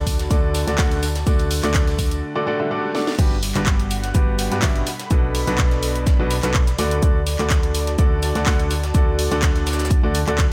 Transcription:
Already playing: fm bass D2, grand piano D3 A3 D4 F#4 A4 D5, analog synth pad F#4 D5 A5 B5
0.07 kick, open hi-hat, tambourine, shaker
0.19 snare, closed hi-hat, tambourine
0.30 fm bass D2, grand piano D3 A3 D4 F#4 A4 D5, kick, closed hi-hat, tambourine, shaker
0.54 snare, open hi-hat, tambourine, shaker
0.67 fm bass D2, grand piano D3 A3 D4 F#4 A4 D5, snare, closed hi-hat, tambourine
0.78 fm bass D2, grand piano D3 A3 D4 F#4 A4 F#5, kick, snare, clap, open hi-hat, tambourine, shaker
0.91 closed hi-hat, tambourine
1.03 snare, open hi-hat, tambourine, shaker
1.16 snare, closed hi-hat, tambourine
1.27 fm bass D2, grand piano D3 A3 D4 F#4 A4 D5, kick, closed hi-hat, tambourine, shaker
1.39 closed hi-hat, tambourine
1.51 open hi-hat, tambourine
1.63 fm bass D2, grand piano D3 A3 D4 F#4 A4 D5, snare, clap, closed hi-hat, tambourine
1.74 kick, snare, clap, closed hi-hat, tambourine, shaker
1.87 snare, closed hi-hat, tambourine
1.99 kick, open hi-hat, tambourine, shaker
2.11 closed hi-hat, tambourine
2.23 swell
2.35 grand piano D3 A3 D4 F#4 A4 D5
2.47 grand piano D3 A3 D4 F#4 A4 D5
2.60 grand piano D3 A3 D4 F#4 A4 E5
2.71 grand piano D3 A3 D4 F#4 A4 D5
2.95 grand piano A3 D4 F#4 A4 D5, snare
3.07 snare
3.19 fm bass G1, grand piano G2 B3 D4 F#4 G4 B4, analog synth pad G3, kick, closed hi-hat, crash, shaker
3.39 analog synth pad F#5, snare, open hi-hat, shaker
3.55 fm bass G1, grand piano G2 B3 D4 F#4 G4 B4, snare, clap, closed hi-hat
3.66 kick, snare, clap, closed hi-hat, shaker
3.79 closed hi-hat
3.91 analog synth pad B5, open hi-hat, shaker
4.04 snare, closed hi-hat
4.15 fm bass G1, grand piano G2 B3 D4 F#4 G4 B4, kick, closed hi-hat, shaker
4.39 snare, open hi-hat, shaker
4.51 fm bass G2, grand piano G2 B3 D4 F#4 G4 B4, snare, closed hi-hat
4.62 fm bass G1, grand piano B2 B3 D4 F#4 G4 E5, kick, snare, clap, open hi-hat, shaker
4.75 closed hi-hat
4.87 analog synth pad A4, snare, open hi-hat, shaker
4.99 snare, closed hi-hat
5.11 fm bass B1, grand piano B2 B3 D4 F#4 A4 B4, kick, closed hi-hat, shaker
5.35 analog synth pad D5, open hi-hat
5.47 fm bass B1, grand piano B2 B3 D4 F#4 A4 B4, snare, closed hi-hat
5.58 kick, snare, clap, closed hi-hat, shaker
5.71 snare, closed hi-hat
5.83 open hi-hat, shaker
5.95 closed hi-hat
6.07 kick, snare, closed hi-hat, shaker
6.19 fm bass B1, grand piano B2 B3 D4 F#4 A4 B4
6.31 snare, open hi-hat, shaker
6.43 fm bass B1, grand piano B2 B3 D4 F#4 A4 B4, snare, clap, closed hi-hat, shaker
6.54 kick, clap, closed hi-hat
6.67 snare, closed hi-hat, shaker
6.79 fm bass D2, grand piano D3 A3 D4 F#4 A4 D5, analog synth pad F#4, snare, open hi-hat, shaker
6.91 closed hi-hat
7.03 fm bass D2, grand piano D3 A3 D4 F#4 A4 D5, kick, closed hi-hat, shaker
7.27 snare, open hi-hat, shaker
7.39 fm bass D2, grand piano D3 A3 D4 F#4 A4 D5, snare, clap, closed hi-hat
7.44 analog synth pad A5
7.50 kick, snare, clap, closed hi-hat, shaker
7.63 closed hi-hat
7.75 open hi-hat, shaker
7.87 snare, closed hi-hat
7.99 fm bass D2, grand piano D3 A3 D4 F#4 A4 D5, kick, closed hi-hat, shaker
8.23 snare, open hi-hat, shaker
8.35 fm bass D2, grand piano D3 A3 D4 F#4 A4 D5, snare, closed hi-hat
8.46 fm bass D2, grand piano D3 A3 D4 F#4 A4 F#5, kick, snare, clap, open hi-hat, shaker
8.59 closed hi-hat
8.71 snare, open hi-hat, shaker
8.83 snare, closed hi-hat
8.95 fm bass D2, grand piano D3 A3 D4 F#4 A4 D5, kick, closed hi-hat, shaker
9.19 open hi-hat
9.31 fm bass D2, grand piano D3 A3 D4 F#4 A4 D5, snare, closed hi-hat
9.42 kick, snare, clap, closed hi-hat, shaker
9.55 snare, closed hi-hat
9.67 snare, open hi-hat, shaker
9.73 snare, shaker
9.79 snare, closed hi-hat, shaker
9.85 snare, shaker
9.91 kick, closed hi-hat, shaker
10.03 fm bass D2, grand piano D3 A3 D4 F#4 A4 D5
10.15 open hi-hat, shaker
10.27 fm bass D2, grand piano D3 A3 D4 F#4 A4 D5, clap, closed hi-hat
10.38 kick, snare, clap, closed hi-hat, shaker

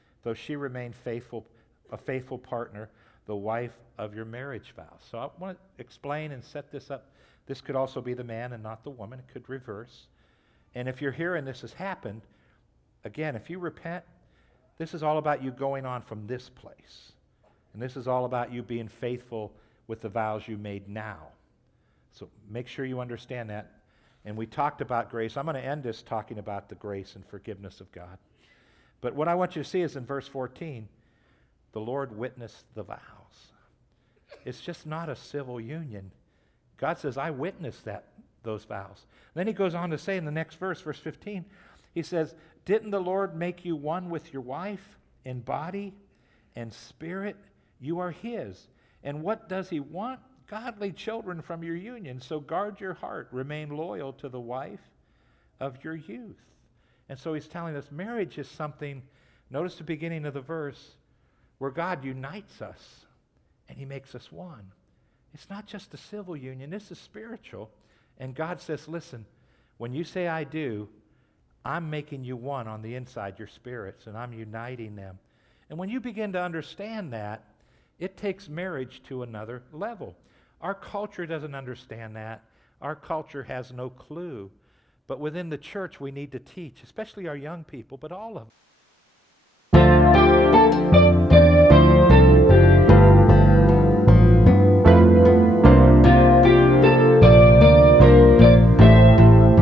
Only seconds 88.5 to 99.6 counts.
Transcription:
89.73 picked electric bass D2, nylon-string guitar D3, synth keys F3 D4 C5 E5, clean electric guitar F4
90.14 nylon-string guitar F3, clean electric guitar G4
90.53 nylon-string guitar A#3, clean electric guitar A4
90.72 nylon-string guitar C4
90.92 picked electric bass F2, clean electric guitar D5
91.30 picked electric bass E2, nylon-string guitar C4, clean electric guitar D5
91.70 picked electric bass D2, synth keys F3 D4 E4 C5, nylon-string guitar F3, clean electric guitar C5
92.10 picked electric bass C2, nylon-string guitar C4, clean electric guitar A4
92.49 picked electric bass F#1, nylon-string guitar F3, clean electric guitar G4
92.88 picked electric bass G1, nylon-string guitar G2, synth keys A3 E4 F4 B4
93.28 picked electric bass G1, nylon-string guitar F3
93.69 nylon-string guitar B3
94.07 picked electric bass A1, nylon-string guitar F3
94.46 picked electric bass G2, nylon-string guitar B3
94.85 picked electric bass F2, nylon-string guitar F3, synth keys A3 E4 F4 B4
95.25 nylon-string guitar B3
95.63 picked electric bass C2, nylon-string guitar C3, synth keys A#3 D4 F4 C5
96.04 nylon-string guitar C3, clean electric guitar F4
96.43 nylon-string guitar F3, clean electric guitar G4
96.82 nylon-string guitar A#3, clean electric guitar A4
97.22 picked electric bass A#1, nylon-string guitar F3, clean electric guitar D5
97.61 picked electric bass D2, nylon-string guitar A#3, clean electric guitar D5
97.99 picked electric bass C2, nylon-string guitar F3, synth keys A#3 D4 F4 C5, clean electric guitar A#4
98.39 picked electric bass A#1, nylon-string guitar A#3, clean electric guitar D5
98.79 picked electric bass A1, nylon-string guitar A2, synth keys A3 E4 G4 C5, clean electric guitar E5
99.18 picked electric bass A1, nylon-string guitar A2
99.57 picked electric bass A1, nylon-string guitar G3

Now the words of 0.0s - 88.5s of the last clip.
though she remained faithful, a faithful partner, the wife of your marriage vows. So I want to explain and set this up. This could also be the man and not the woman. It could reverse. And if you're here and this has happened, again, if you repent, this is all about you going on from this place. And this is all about you being faithful with the vows you made now. So make sure you understand that. And we talked about grace. I'm going to end this talking about the grace and forgiveness of God. But what I want you to see is in verse 14, the Lord witnessed the vows. It's just not a civil union. God says, I witnessed that, those vows. Then he goes on to say in the next verse, verse 15, he says, Didn't the Lord make you one with your wife in body and spirit? You are his. And what does he want? Godly children from your union. So guard your heart. Remain loyal to the wife of your youth. And so he's telling us marriage is something, notice the beginning of the verse, where God unites us and he makes us one. It's not just a civil union, this is spiritual. And God says, listen, when you say I do, I'm making you one on the inside, your spirits, and I'm uniting them. And when you begin to understand that, it takes marriage to another level. Our culture doesn't understand that. Our culture has no clue. But within the church, we need to teach, especially our young people, but all of